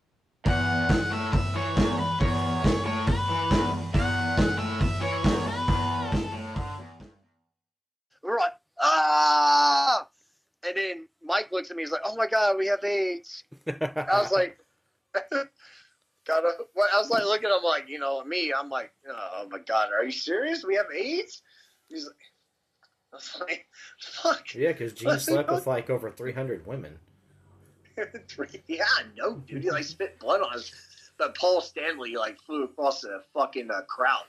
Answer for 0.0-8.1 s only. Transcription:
0.46 E2 F#5, kick, open hi-hat
0.89 E2, kick, snare, open hi-hat
1.11 A2 E5
1.33 E2 E5, kick, open hi-hat
1.55 E3 C#5
1.75 E2, kick, snare, open hi-hat
1.99 E2 B4
2.20 E2 C#5, kick, open hi-hat
2.63 E2, kick, snare, open hi-hat
2.85 A2 C#5
3.07 E2 B4, kick, open hi-hat
3.29 E3
3.51 E2, kick, snare, open hi-hat
3.71 E2
3.93 E2 F#5, kick, open hi-hat
4.37 E2, kick, snare, open hi-hat
4.58 A2 E5
4.80 E2 E5, kick, open hi-hat
5.01 E3 C#5
5.22 E2, kick, snare, open hi-hat
5.46 E2 B4
5.68 E2, kick, open hi-hat
6.08 E2 A4
6.12 kick, snare, open hi-hat
6.33 A2
6.56 D3, kick, open hi-hat
6.78 E2
7.00 G2, kick, snare, open hi-hat
7.23 E2

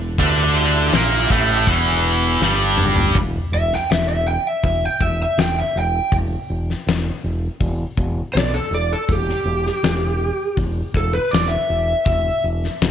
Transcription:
Already playing: E1 E2 E5
0.18 D2 D3 D4 E4 G4 B4 E5, kick, open hi-hat
0.53 E4 G4 E5, open hi-hat
0.92 A#1 A#2 A#3, snare, open hi-hat
1.30 A1 A2 A3, kick, open hi-hat
1.67 E1 E2 E3, kick, open hi-hat
2.03 open hi-hat
2.40 G1 G2 G3, snare
2.77 mid tom
2.96 floor tom
3.14 E1, kick, open hi-hat
3.52 E1 E5
3.73 G5, snare
3.90 E1 E5, snare, open hi-hat
4.09 E5
4.28 G5
4.47 E5
4.63 E1 E5, kick, open hi-hat
4.85 G5
5.01 E1 E5, kick
5.22 E5
5.37 E1 G5, snare, open hi-hat
5.60 E5
5.76 E1 G5
6.12 E1, kick, open hi-hat
6.50 E1
6.70 snare
6.87 E1, snare, open hi-hat
7.24 E1
7.60 E1, kick, open hi-hat
7.97 E1, kick
8.34 B1 D5, snare, open hi-hat
8.54 A4
8.71 E1 D5
8.93 A4
9.09 E1 G4, kick, open hi-hat
9.29 snare
9.45 E1
9.66 snare
9.83 E1, snare, open hi-hat
10.57 E1, kick, open hi-hat
10.94 E1 A4, kick
11.13 B4
11.31 E1 D5, snare, open hi-hat
11.48 E5
11.70 E1
12.06 E1 E5, kick, open hi-hat
12.44 E1
12.64 snare
12.81 E1, snare, open hi-hat

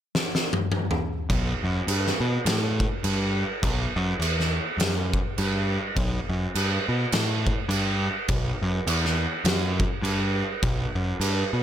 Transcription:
0.15 snare
0.35 snare
0.53 high tom
0.72 high tom
0.91 mid tom
1.30 B1, kick, crash
1.64 F#2
1.87 G2, crash
2.07 snare
2.20 B2
2.45 A2, snare, crash
2.80 kick
3.04 G2, crash
3.63 B1, kick, crash
3.96 F#2
4.19 E2, crash
4.40 snare
4.77 F#2, snare, crash
5.14 kick
5.38 G2, crash
5.96 B1, kick, crash
6.29 F#2
6.55 G2, crash
6.88 B2
7.12 A2, snare, crash
7.47 kick
7.69 G2, crash
8.28 B1, kick, crash
8.62 F#2
8.87 E2, crash
9.05 snare
9.44 F#2, snare, crash
9.80 kick
10.02 G2, crash
10.63 B1, kick, crash
10.95 F#2
11.20 G2, crash
11.53 B2

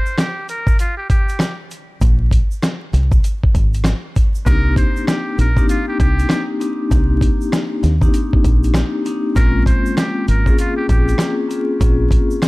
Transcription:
Already playing: C5
0.06 shaker
0.18 G4, cross-stick, snare, closed hi-hat, shaker
0.49 A#4, closed hi-hat, shaker
0.67 kick, shaker
0.79 F4, closed hi-hat, shaker
0.97 G4
1.10 G4, kick, closed hi-hat, shaker
1.29 closed hi-hat, shaker
1.39 cross-stick, snare, closed hi-hat, shaker
1.71 closed hi-hat, shaker
2.01 A#1, kick, closed hi-hat, shaker
2.31 kick, closed hi-hat, shaker
2.51 shaker
2.62 cross-stick, snare, closed hi-hat, shaker
2.93 C2, snare, closed hi-hat, shaker
3.12 kick, shaker
3.24 closed hi-hat, shaker
3.44 kick
3.55 G#1, kick, closed hi-hat, shaker
3.74 closed hi-hat, shaker
3.84 cross-stick, snare, closed hi-hat, shaker
4.16 kick, closed hi-hat, shaker
4.35 shaker
4.45 C2 A#3 C4 D4 D#4 G4 A#4, kick, closed hi-hat, shaker
4.76 C5, kick, closed hi-hat, shaker
4.97 shaker
5.07 G4, cross-stick, snare, closed hi-hat, shaker
5.38 A#1 A#4, closed hi-hat, shaker
5.56 A#3 C4 D4 D#4 G4, kick, shaker
5.69 F4, closed hi-hat, shaker
5.88 G4
6.00 C2 G4, kick, closed hi-hat, shaker
6.19 closed hi-hat, shaker
6.29 A#3 C4 D4 D#4 G4, cross-stick, snare, closed hi-hat, shaker
6.60 A#3 C4 D4 D#4 G4, closed hi-hat, shaker
6.90 C2 A#3 C4 D4 D#4 G4, kick, closed hi-hat, shaker
7.21 kick, closed hi-hat, shaker
7.41 shaker
7.52 cross-stick, snare, closed hi-hat, shaker
7.83 D#2, snare, closed hi-hat, shaker
8.01 A#3 C4 D4 D#4 G4, kick, shaker
8.14 closed hi-hat, shaker
8.33 kick
8.44 A#1, kick, closed hi-hat, shaker
8.64 closed hi-hat, shaker
8.74 A#3 C4 D4 D#4 G4, cross-stick, snare, closed hi-hat, shaker
9.05 A#3 C4 D4 D#4 G4, closed hi-hat, shaker
9.35 A#1 G#3 A#3 C4 C#4 F4 A#4, kick, closed hi-hat, shaker
9.66 C5, kick, closed hi-hat, shaker
9.86 shaker
9.97 G4, cross-stick, snare, closed hi-hat, shaker
10.28 G#1 A#4, closed hi-hat, shaker
10.46 A#3 C4 C#4 F4 G#4, kick, shaker
10.59 F4, closed hi-hat, shaker
10.77 G4
10.89 A#1 G4, kick, closed hi-hat, shaker
11.08 closed hi-hat, shaker
11.18 A#3 C4 C#4 F4 G#4, cross-stick, snare, closed hi-hat, shaker
11.48 A#3 C4 C#4 F4 G#4, closed hi-hat, shaker
11.80 A#1 A#3 C4 C#4 F4 G#4, kick, closed hi-hat, shaker
12.11 kick, closed hi-hat, shaker
12.31 shaker
12.42 cross-stick, snare, closed hi-hat, shaker

